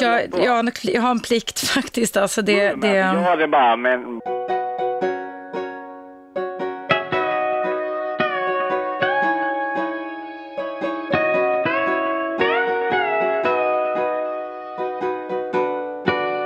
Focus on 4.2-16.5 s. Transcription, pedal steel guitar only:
6.91 6.97 G#4 medium
6.91 6.97 E5 medium
7.12 8.14 F#4 medium
7.12 8.14 D#5 medium
8.20 8.97 F#4 medium
8.20 9.01 C#5 medium
9.02 11.08 C#5 medium
9.02 11.08 G#5 medium
11.14 11.61 F#4 medium
11.14 11.66 D#5 medium
11.65 12.36 E4 medium
11.65 12.42 C#5 medium
12.41 12.89 A#4 medium
12.41 12.94 F#5 medium
12.92 13.40 G#4 medium
12.92 13.45 E5 medium
13.45 14.98 F#4 medium
13.45 14.98 D#5 medium
16.08 16.45 F#4 medium
16.08 16.45 D5 medium

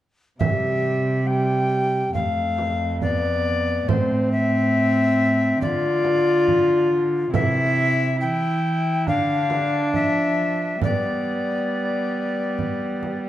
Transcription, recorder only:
0.39 1.28 E5 medium
1.27 2.13 G5 medium
2.14 3.00 F5 medium
3.01 3.90 D5 medium
3.88 4.32 C5 medium
4.32 5.59 E5 medium
5.61 6.88 D5 medium
7.34 8.16 E5 medium
8.21 9.05 G5 medium
9.08 9.93 F5 loud
9.95 10.81 E5 medium
10.83 13.29 D5 medium

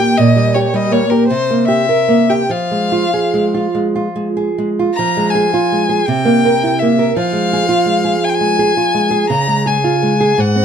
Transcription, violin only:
0.00 0.19 G5 loud
0.17 0.56 D#5 loud
0.54 0.77 C#5 medium
0.76 0.94 D#5 medium
0.93 1.12 C#5 medium
1.10 1.27 A#4 medium
1.28 1.67 C5 medium
1.67 2.31 E5 medium
2.30 2.53 G5 medium
2.51 3.74 F5 medium
4.94 5.32 A#5 loud
5.30 6.07 G#5 medium
6.06 6.81 G5 loud
6.79 7.15 E5 medium
7.17 8.26 F5 loud
8.25 8.31 G#5 medium
8.30 8.36 G5 medium
8.35 9.29 G#5 loud
9.30 9.69 A#5 loud
9.67 10.42 G#5 medium
10.40 10.64 F#5 loud

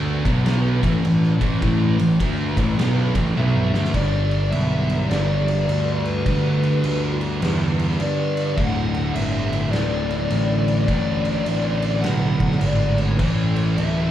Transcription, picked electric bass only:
0.00 0.23 D2 loud
0.25 0.79 B1 medium
0.83 1.03 A1 medium
1.04 1.39 A1 medium
1.41 1.61 A1 loud
1.62 1.97 A1 loud
2.00 2.19 A1 medium
2.20 2.55 D2 loud
2.57 2.77 A1 medium
2.79 3.13 B1 loud
3.15 3.35 A1 loud
3.37 3.71 B1 loud
3.73 3.93 D2 loud
3.94 4.48 G1 medium
4.51 5.06 B1 loud
5.09 5.63 G1 medium
5.68 6.22 D2 medium
6.26 6.80 D2 medium
6.84 7.38 D2 loud
7.42 7.96 E2 loud
8.00 8.54 G2 loud
8.57 9.11 D1 medium
9.15 9.69 G1 loud
9.72 10.26 D1 loud
10.30 10.84 A1 loud
10.88 11.42 A1 loud
11.46 12.00 A1 loud
12.03 12.57 B1 loud
12.62 13.15 G#1 medium
13.19 13.73 A1 medium
13.78 14.10 D1 loud

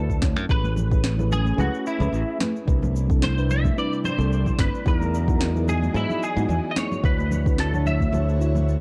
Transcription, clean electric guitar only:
0.00 0.19 A4 medium
0.51 1.32 B4 loud
1.33 1.60 G#4 loud
1.60 1.87 F#4 medium
1.87 2.37 E4 medium
3.24 3.48 C5 loud
3.51 3.78 E5 loud
3.78 4.05 D5 loud
4.05 4.61 C5 loud
4.60 4.87 B4 loud
4.88 5.65 A#4 loud
5.69 5.94 G#4 medium
5.96 6.24 E4 medium
6.24 6.73 G#4 loud
6.71 6.77 D#5 medium
6.78 7.06 C#5 loud
7.05 7.60 B4 medium
7.60 7.85 A4 medium
7.87 8.64 E5 loud

